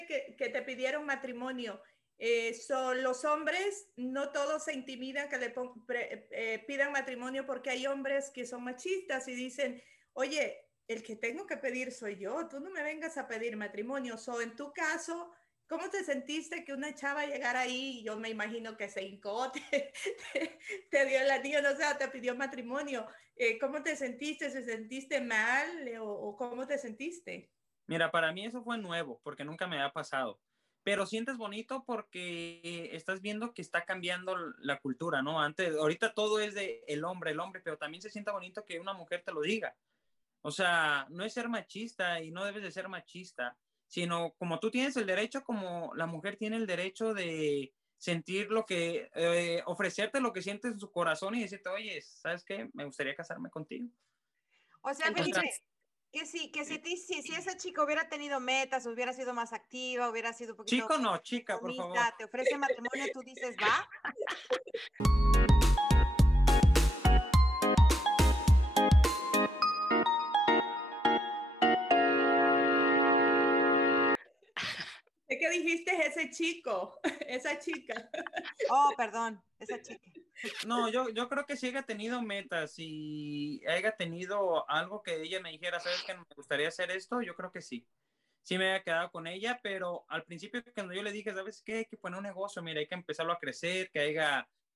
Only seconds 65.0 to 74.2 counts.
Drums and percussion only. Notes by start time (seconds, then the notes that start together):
65.05 kick, closed hi-hat
65.34 closed hi-hat
65.49 kick
65.62 snare, closed hi-hat
65.91 kick, closed hi-hat
66.19 kick, closed hi-hat
66.48 snare, closed hi-hat
66.63 kick
66.76 cross-stick, snare, closed hi-hat
67.05 closed hi-hat
67.34 kick, closed hi-hat
67.62 closed hi-hat
67.77 kick
67.90 snare, closed hi-hat
68.19 kick, snare, closed hi-hat
68.48 kick, closed hi-hat
68.77 closed hi-hat
68.91 kick
69.05 cross-stick, snare, closed hi-hat
69.34 closed hi-hat